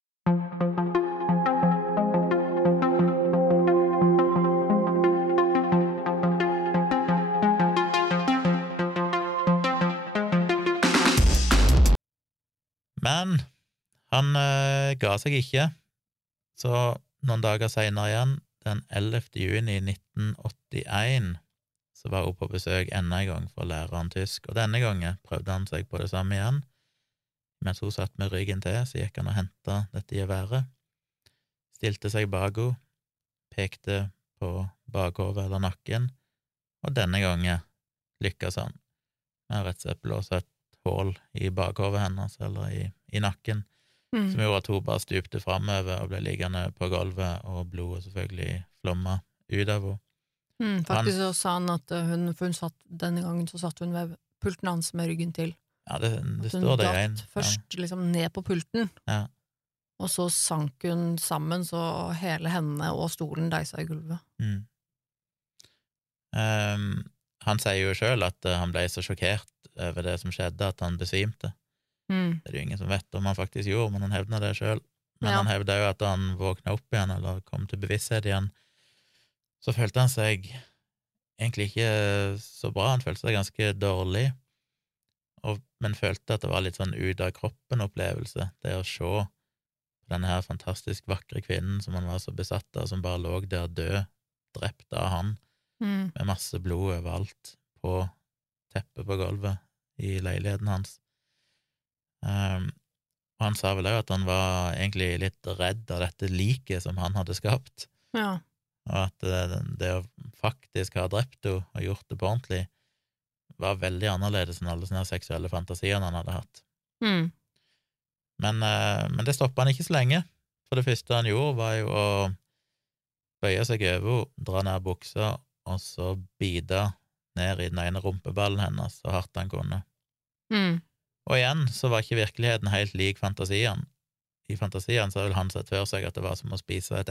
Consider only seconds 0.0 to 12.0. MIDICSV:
0, 0, Header, 1, 6, 480
1, 0, Start_track
1, 0, Key_signature, -4, "minor"
1, 0, Tempo, 340909
1, 373, Time_signature, 4, 2, 24, 8
1, 16830, End_track
2, 0, Start_track
2, 0, Title_t, "Analog synth pad"
2, 0, Program_c, 0, 89
2, 373, Note_on_c, 0, 65, 84
2, 373, Note_on_c, 0, 72, 76
2, 373, Note_on_c, 0, 79, 75
2, 374, Note_on_c, 0, 80, 92
2, 4199, Note_off_c, 0, 80, 0
2, 4212, Note_on_c, 0, 84, 89
2, 8038, Note_off_c, 0, 84, 0
2, 8055, Note_on_c, 0, 80, 90
2, 11880, Note_off_c, 0, 80, 0
2, 11894, Note_on_c, 0, 84, 93
2, 14717, Note_off_c, 0, 65, 0
2, 14717, Note_off_c, 0, 72, 0
2, 14717, Note_off_c, 0, 79, 0
2, 14769, Note_off_c, 0, 84, 0
2, 15735, Note_on_c, 0, 65, 85
2, 15735, Note_on_c, 0, 72, 75
2, 15735, Note_on_c, 0, 79, 77
2, 15735, Note_on_c, 0, 80, 96
2, 16830, Note_off_c, 0, 65, 0
2, 16830, Note_off_c, 0, 72, 0
2, 16830, Note_off_c, 0, 79, 0
2, 16830, Note_off_c, 0, 80, 0
2, 16830, End_track
3, 0, Start_track
3, 0, Title_t, "Synth arpeggio sound"
3, 0, Program_c, 1, 84
3, 373, Note_on_c, 1, 53, 82
3, 477, Note_off_c, 1, 53, 0
3, 853, Note_on_c, 1, 53, 71
3, 957, Note_off_c, 1, 53, 0
3, 1092, Note_on_c, 1, 53, 72
3, 1196, Note_off_c, 1, 53, 0
3, 1333, Note_on_c, 1, 65, 83
3, 1396, Note_off_c, 1, 65, 0
3, 1813, Note_on_c, 1, 53, 75
3, 1917, Note_off_c, 1, 53, 0
3, 2053, Note_on_c, 1, 60, 97
3, 2157, Note_off_c, 1, 60, 0
3, 2293, Note_on_c, 1, 53, 80
3, 2397, Note_off_c, 1, 53, 0
3, 2773, Note_on_c, 1, 56, 75
3, 2929, Note_off_c, 1, 56, 0
3, 3013, Note_on_c, 1, 53, 77
3, 3117, Note_off_c, 1, 53, 0
3, 3254, Note_on_c, 1, 65, 80
3, 3316, Note_off_c, 1, 65, 0
3, 3733, Note_on_c, 1, 53, 77
3, 3837, Note_off_c, 1, 53, 0
3, 3973, Note_on_c, 1, 60, 96
3, 4077, Note_off_c, 1, 60, 0
3, 4213, Note_on_c, 1, 53, 82
3, 4317, Note_off_c, 1, 53, 0
3, 4693, Note_on_c, 1, 53, 72
3, 4797, Note_off_c, 1, 53, 0
3, 4934, Note_on_c, 1, 53, 78
3, 5038, Note_off_c, 1, 53, 0
3, 5174, Note_on_c, 1, 65, 82
3, 5236, Note_off_c, 1, 65, 0
3, 5653, Note_on_c, 1, 53, 77
3, 5757, Note_off_c, 1, 53, 0
3, 5894, Note_on_c, 1, 60, 101
3, 5998, Note_off_c, 1, 60, 0
3, 6134, Note_on_c, 1, 53, 83
3, 6237, Note_off_c, 1, 53, 0
3, 6614, Note_on_c, 1, 56, 73
3, 6769, Note_off_c, 1, 56, 0
3, 6854, Note_on_c, 1, 53, 75
3, 6957, Note_off_c, 1, 53, 0
3, 7093, Note_on_c, 1, 65, 83
3, 7155, Note_off_c, 1, 65, 0
3, 7573, Note_on_c, 1, 65, 74
3, 7636, Note_off_c, 1, 65, 0
3, 7814, Note_on_c, 1, 60, 76
3, 7876, Note_off_c, 1, 60, 0
3, 8054, Note_on_c, 1, 53, 82
3, 8158, Note_off_c, 1, 53, 0
3, 8535, Note_on_c, 1, 53, 74
3, 8638, Note_off_c, 1, 53, 0
3, 8775, Note_on_c, 1, 53, 74
3, 8878, Note_off_c, 1, 53, 0
3, 9013, Note_on_c, 1, 65, 82
3, 9076, Note_off_c, 1, 65, 0
3, 9494, Note_on_c, 1, 53, 78
3, 9597, Note_off_c, 1, 53, 0
3, 9733, Note_on_c, 1, 60, 101
3, 9837, Note_off_c, 1, 60, 0
3, 9974, Note_on_c, 1, 53, 83
3, 10077, Note_off_c, 1, 53, 0
3, 10454, Note_on_c, 1, 56, 73
3, 10609, Note_off_c, 1, 56, 0
3, 10694, Note_on_c, 1, 53, 74
3, 10797, Note_off_c, 1, 53, 0
3, 10933, Note_on_c, 1, 65, 82
3, 10996, Note_off_c, 1, 65, 0
3, 11174, Note_on_c, 1, 65, 96
3, 11329, Note_off_c, 1, 65, 0
3, 11414, Note_on_c, 1, 53, 78
3, 11517, Note_off_c, 1, 53, 0
3, 11654, Note_on_c, 1, 60, 103
3, 11757, Note_off_c, 1, 60, 0
3, 11894, Note_on_c, 1, 53, 84
3, 11997, Note_off_c, 1, 53, 0
3, 12375, Note_on_c, 1, 53, 72
3, 12478, Note_off_c, 1, 53, 0
3, 12614, Note_on_c, 1, 53, 75
3, 12717, Note_off_c, 1, 53, 0
3, 12854, Note_on_c, 1, 65, 82
3, 12916, Note_off_c, 1, 65, 0
3, 13335, Note_on_c, 1, 53, 78
3, 13438, Note_off_c, 1, 53, 0
3, 13573, Note_on_c, 1, 60, 97
3, 13677, Note_off_c, 1, 60, 0
3, 13814, Note_on_c, 1, 53, 81
3, 13918, Note_off_c, 1, 53, 0
3, 14295, Note_on_c, 1, 56, 74
3, 14449, Note_off_c, 1, 56, 0
3, 14535, Note_on_c, 1, 53, 76
3, 14638, Note_off_c, 1, 53, 0
3, 14775, Note_on_c, 1, 65, 82
3, 14837, Note_off_c, 1, 65, 0
3, 15014, Note_on_c, 1, 65, 72
3, 15076, Note_off_c, 1, 65, 0
3, 15254, Note_on_c, 1, 53, 78
3, 15357, Note_off_c, 1, 53, 0
3, 15495, Note_on_c, 1, 53, 77
3, 15556, Note_off_c, 1, 53, 0
3, 16830, End_track
4, 0, Start_track
4, 0, Title_t, "Detuned saw bass"
4, 0, Program_c, 2, 39
4, 15735, Note_on_c, 2, 29, 96
4, 15955, Note_off_c, 2, 29, 0
4, 16215, Note_on_c, 2, 31, 97
4, 16435, Note_off_c, 2, 31, 0
4, 16454, Note_on_c, 2, 36, 100
4, 16675, Note_off_c, 2, 36, 0
4, 16694, Note_on_c, 2, 29, 99
4, 16830, Note_off_c, 2, 29, 0
4, 16830, End_track
5, 0, Start_track
5, 0, Title_t, "Sub drop"
5, 0, Program_c, 3, 103
5, 15735, Note_on_c, 3, 60, 81
5, 16830, Note_off_c, 3, 60, 0
5, 16830, End_track
6, 0, Start_track
6, 0, Title_t, "Drums"
6, 15255, Note_on_c, 9, 38, 64
6, 15396, Note_off_c, 9, 38, 0
6, 15415, Note_on_c, 9, 38, 83
6, 15556, Note_off_c, 9, 38, 0
6, 15575, Note_on_c, 9, 38, 96
6, 15716, Note_off_c, 9, 38, 0
6, 15734, Note_on_c, 9, 42, 101
6, 15734, Note_on_c, 9, 49, 105
6, 15735, Note_on_c, 9, 36, 116
6, 15875, Note_off_c, 9, 42, 0
6, 15875, Note_off_c, 9, 49, 0
6, 15876, Note_off_c, 9, 36, 0
6, 15974, Note_on_c, 9, 42, 68
6, 16115, Note_off_c, 9, 42, 0
6, 16215, Note_on_c, 9, 38, 119
6, 16215, Note_on_c, 9, 42, 98
6, 16355, Note_off_c, 9, 38, 0
6, 16355, Note_off_c, 9, 42, 0
6, 16455, Note_on_c, 9, 42, 67
6, 16575, Note_on_c, 9, 36, 105
6, 16596, Note_off_c, 9, 42, 0
6, 16695, Note_on_c, 9, 40, 39
6, 16695, Note_on_c, 9, 42, 101
6, 16715, Note_off_c, 9, 36, 0
6, 16830, Note_off_c, 9, 40, 0
6, 16830, Note_off_c, 9, 42, 0
6, 16830, End_track
0, 0, End_of_file